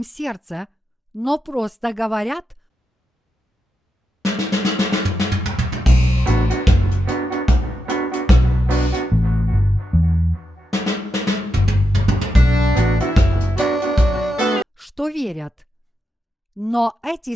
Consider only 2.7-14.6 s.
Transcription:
4.25 snare
4.39 snare
4.52 snare
4.65 snare
4.79 snare
4.92 snare
5.05 mid tom
5.20 snare
5.32 mid tom
5.46 floor tom
5.59 floor tom
5.72 floor tom
5.86 fingered electric bass B1, kick, crash
6.26 fingered electric bass A1, clean electric guitar B3 D4 F#4, closed hi-hat
6.50 clean electric guitar B3 D4 F#4, closed hi-hat
6.67 fingered electric bass F#1, kick, cross-stick, closed hi-hat
6.91 closed hi-hat
7.07 clean electric guitar B3 D4 F#4, closed hi-hat
7.30 clean electric guitar B3 D4 F#4, closed hi-hat
7.48 kick, closed hi-hat
7.88 clean electric guitar B3 D4 F#4, closed hi-hat
8.12 clean electric guitar B3 D4 F#4, closed hi-hat
8.29 fingered electric bass B1, kick, cross-stick, closed hi-hat
8.69 clean electric guitar B3 D4 F#4, open hi-hat
8.92 clean electric guitar B3 D4 F#4, closed hi-hat
9.12 fingered electric bass A1
9.53 fingered electric bass G1
9.93 fingered electric bass E2
10.73 snare
10.86 snare
11.14 snare
11.27 snare
11.54 fingered electric bass G1, mid tom
11.68 mid tom
11.95 floor tom
12.08 floor tom
12.21 floor tom
12.35 fingered electric bass B1, horn section D3 D4, kick, closed hi-hat
12.75 fingered electric bass A1, clean electric guitar B3 D4 F#4, closed hi-hat
12.99 horn section E3 E4, clean electric guitar B3 D4 F#4, closed hi-hat
13.16 fingered electric bass F#1, kick, cross-stick, closed hi-hat
13.40 closed hi-hat
13.56 horn section F#3 F#4, clean electric guitar B3 D4 F#4, closed hi-hat
13.60 tenor saxophone D4
13.82 clean electric guitar B3 D4 F#4, closed hi-hat
13.96 horn section F#3 F#4, kick, closed hi-hat
14.38 horn section A3 A4, clean electric guitar B3 D4 F#4, tenor saxophone B3, closed hi-hat

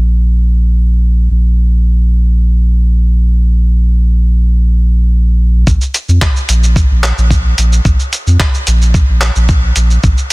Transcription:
Already playing: sub bass A#1
1.30 sub bass A#1
5.67 sub bass A#1, kick, shaker
5.81 shaker
5.94 closed hi-hat, shaker
6.08 sub bass F2, shaker
6.22 kick, clap, shaker
6.36 shaker
6.49 sub bass A#1, closed hi-hat, shaker
6.63 shaker
6.76 kick, shaker
6.91 sub bass A#1
7.04 clap, closed hi-hat, shaker
7.18 sub bass A#1, shaker
7.31 kick, shaker
7.58 sub bass A#1, closed hi-hat, shaker
7.72 shaker
7.85 sub bass A#1, kick, shaker
8.00 shaker
8.13 closed hi-hat, shaker
8.27 sub bass F2, shaker
8.40 kick, clap, shaker
8.54 shaker
8.67 sub bass A#1, closed hi-hat, shaker
8.82 shaker
8.94 kick, shaker
9.09 sub bass A#1
9.21 clap, closed hi-hat, shaker
9.36 sub bass A#1, shaker
9.48 kick, shaker
9.76 sub bass A#1, closed hi-hat, shaker
9.90 shaker
10.03 sub bass A#1, kick, shaker
10.18 shaker

